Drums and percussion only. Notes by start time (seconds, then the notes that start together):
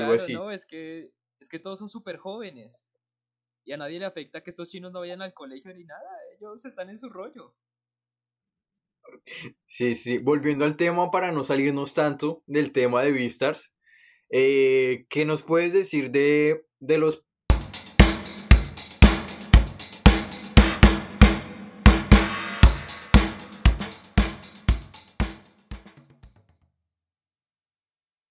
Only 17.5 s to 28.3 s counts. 17.61 closed hi-hat
17.74 closed hi-hat, tambourine
17.86 closed hi-hat
18.00 kick, snare, tambourine
18.12 closed hi-hat
18.25 closed hi-hat, tambourine
18.38 closed hi-hat
18.51 kick, closed hi-hat, tambourine
18.64 closed hi-hat
18.77 closed hi-hat, tambourine
18.91 closed hi-hat
19.02 kick, snare, tambourine
19.15 closed hi-hat
19.28 closed hi-hat, tambourine
19.41 closed hi-hat
19.53 kick, closed hi-hat
19.67 closed hi-hat
19.80 closed hi-hat, tambourine
19.92 closed hi-hat
20.06 kick, snare, tambourine
20.19 closed hi-hat
20.31 closed hi-hat, tambourine
20.44 closed hi-hat
20.57 kick, snare, crash
20.83 kick, snare
21.21 kick, snare
21.86 kick, snare
22.11 kick, snare, crash
22.63 kick, closed hi-hat, tambourine
22.77 closed hi-hat
22.89 closed hi-hat, tambourine
23.02 closed hi-hat
23.14 kick, snare, tambourine
23.27 closed hi-hat
23.39 closed hi-hat
23.52 closed hi-hat
23.65 kick, closed hi-hat
23.79 snare, closed hi-hat
23.92 closed hi-hat, tambourine
24.04 closed hi-hat
24.18 kick, snare, tambourine
24.30 closed hi-hat
24.43 closed hi-hat, tambourine
24.55 closed hi-hat
24.68 kick, closed hi-hat, tambourine
24.82 closed hi-hat
24.94 closed hi-hat, tambourine
25.08 closed hi-hat
25.20 kick, snare, tambourine
25.33 closed hi-hat
25.45 closed hi-hat
25.58 closed hi-hat
25.71 kick, snare, tambourine
25.86 snare
25.97 high tom, tambourine
26.10 high tom
26.23 kick, mid tom, tambourine
26.36 mid tom
26.49 floor tom, tambourine
26.62 floor tom